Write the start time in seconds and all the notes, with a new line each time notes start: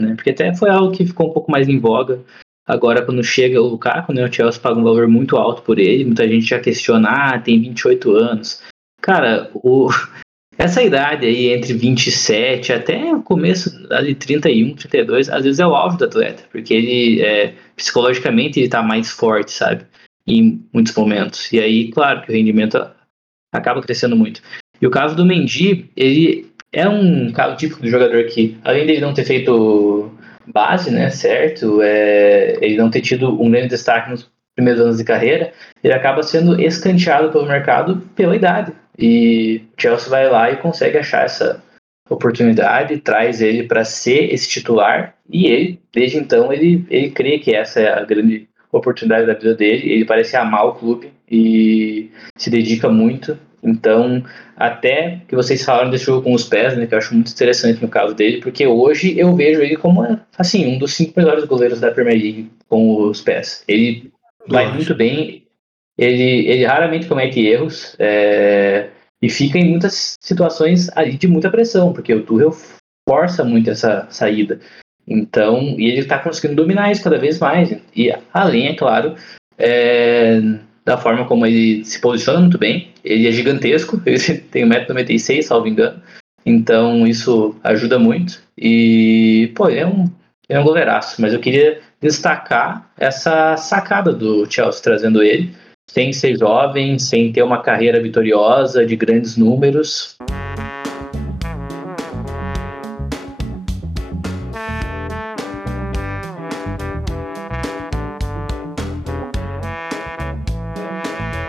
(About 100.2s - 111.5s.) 100.28 F#1 C#3 F#3 C#4 F#4 A4 E5, kick, closed hi-hat
100.44 muted clean electric guitar stroke
100.57 C#3 A3, closed hi-hat
100.72 muted clean electric guitar stroke
100.85 C#4 F#4 A4 E5, muted clean electric guitar stroke, snare, clap, closed hi-hat
101.00 muted clean electric guitar stroke, muted fingered electric bass stroke
101.13 C#2 A3 C#4 F#4 A4 E5, closed hi-hat
101.28 F#3, muted clean electric guitar stroke
101.41 A1 E3, muted clean electric guitar stroke, kick, closed hi-hat
101.56 C#3, muted clean electric guitar stroke
101.69 E3 C#4 F#4 A4 E5, closed hi-hat
101.84 E3 F#3, muted clean electric guitar stroke
101.96 E3 C#4 F#4 A4 E5, snare, clap, closed hi-hat
102.11 A1 B2 A3, muted clean electric guitar stroke
102.24 E1 C#3 C#4 F#4 A4 E5, muted clean electric guitar stroke, closed hi-hat
102.40 F1 F#3, muted clean electric guitar stroke
102.54 F#1 F#3 C#4 F#4 A4 E5, kick, closed hi-hat
102.83 A3, closed hi-hat
102.98 C#2, muted clean electric guitar stroke
103.11 C#4 F#4 A4 E5, muted clean electric guitar stroke, snare, clap, closed hi-hat
103.26 muted clean electric guitar stroke, muted fingered electric bass stroke
103.39 B1 A3 C#4 F#4 A4 E5, kick, closed hi-hat
103.54 F#3, muted clean electric guitar stroke
103.68 F#2, muted clean electric guitar stroke, kick, closed hi-hat
103.82 E2 E3, muted clean electric guitar stroke
103.95 C#4 F#4 A4 E5, muted clean electric guitar stroke, kick, closed hi-hat
104.11 E2 F#3, muted clean electric guitar stroke
104.23 F#2 F#3 C#4 F#4 A4 E5, snare, clap, closed hi-hat
104.40 B1
104.52 A3, muted clean electric guitar stroke, open hi-hat
104.67 D#1 A3, muted clean electric guitar stroke
104.80 E1 E3 C#4 F#4 A#4 D#5, kick, closed hi-hat
104.91 D4 G4 B4 E5
104.97 muted clean electric guitar stroke
105.09 G3 A3, closed hi-hat
105.23 muted clean electric guitar stroke
105.36 G3 D4 G4 B4 E5, muted clean electric guitar stroke, snare, clap, closed hi-hat
105.52 muted clean electric guitar stroke, muted fingered electric bass stroke
105.65 B1 A3 D4 G4 B4 E5, closed hi-hat
105.79 G3, muted clean electric guitar stroke
105.92 G1 G3 D4 G4 B4 E5, kick, closed hi-hat
106.21 E3, muted clean electric guitar stroke, closed hi-hat
106.36 E3 D4 G4 B4 E5
106.49 D4 G4 B4 E5, snare, clap, closed hi-hat
106.65 G1 G3, muted clean electric guitar stroke
106.78 E1 G3 D4 G4 B4 E5, muted clean electric guitar stroke, closed hi-hat
106.94 D#1 E3, muted clean electric guitar stroke
107.01 G3
107.07 E1 E3 D4 G4 B4 E5, kick, closed hi-hat
107.23 muted clean electric guitar stroke
107.35 G3, closed hi-hat
107.50 B1 E3, muted clean electric guitar stroke
107.63 D4 G4 B4 E5, muted clean electric guitar stroke, snare, clap, closed hi-hat
107.78 muted clean electric guitar stroke, muted fingered electric bass stroke
107.91 A1 D3 A3 D4 G4 B4 E5, kick, closed hi-hat
108.07 G3, muted clean electric guitar stroke
108.20 G1 D3, muted clean electric guitar stroke, kick, closed hi-hat
108.36 E3, muted clean electric guitar stroke
108.49 D4 G4 B4 E5, kick, closed hi-hat
108.64 E3, muted clean electric guitar stroke
108.77 E1 G3 D4 G4 B4 E5, snare, clap, closed hi-hat
108.93 muted clean electric guitar stroke
109.05 E1 C#3 D4 G4 B4 E5, muted clean electric guitar stroke, closed hi-hat
109.21 B3, muted clean electric guitar stroke
109.33 F#1 C#3 F#3 E4 A4 C#5 E5, kick, closed hi-hat
109.49 muted clean electric guitar stroke
109.61 E3 A3, closed hi-hat
109.78 muted clean electric guitar stroke
109.91 E4 A4 C#5 E5, snare, clap, closed hi-hat
110.06 muted fingered electric bass stroke, muted clean electric guitar stroke
110.17 C#2 E3 B3 E4 A4 C#5 E5, closed hi-hat
110.33 A3, muted clean electric guitar stroke
110.45 A1 E3, muted clean electric guitar stroke, kick, closed hi-hat
110.63 muted clean electric guitar stroke
110.75 F#3 E4 A4 C#5 E5, closed hi-hat
110.90 F#3, muted clean electric guitar stroke
111.03 E4 A4 C#5 E5, snare, clap, closed hi-hat
111.19 A1 A3, muted clean electric guitar stroke
111.32 E1 E4 A4 C#5 E5, muted clean electric guitar stroke, closed hi-hat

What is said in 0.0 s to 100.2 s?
né? Porque até foi algo que ficou um pouco mais em voga. Agora, quando chega o Lukaku, né, o Chelsea paga um valor muito alto por ele, muita gente já questiona, ah, tem 28 anos. Cara, o, essa idade aí, entre 27 até o começo ali 31, 32, às vezes é o auge do atleta, porque ele, é, psicologicamente, ele tá mais forte, sabe? Em muitos momentos. E aí, claro, que o rendimento acaba crescendo muito. E o caso do Mendy, ele é um caso típico do jogador que, além dele não ter feito base, né, certo, é, ele não ter tido um grande destaque nos primeiros anos de carreira, ele acaba sendo escanteado pelo mercado pela idade. E o Chelsea vai lá e consegue achar essa oportunidade, traz ele para ser esse titular, e ele, desde então, ele, ele crê que essa é a grande oportunidade da vida dele. Ele parece amar o clube e se dedica muito. Então, até que vocês falaram desse jogo com os pés, né, que eu acho muito interessante no caso dele, porque hoje eu vejo ele como assim um dos cinco melhores goleiros da Premier League com os pés. Ele vai muito bem, ele, ele raramente comete erros é, e fica em muitas situações ali de muita pressão, porque o Tuchel força muito essa saída. Então, e ele está conseguindo dominar isso cada vez mais. E além, é claro, é, da forma como ele se posiciona muito bem. Ele é gigantesco, ele tem 1,96m, salvo engano. Então isso ajuda muito. E, pô, ele é um, é um goleiraço. Mas eu queria destacar essa sacada do Chelsea trazendo ele. Sem ser jovem, sem ter uma carreira vitoriosa, de grandes números.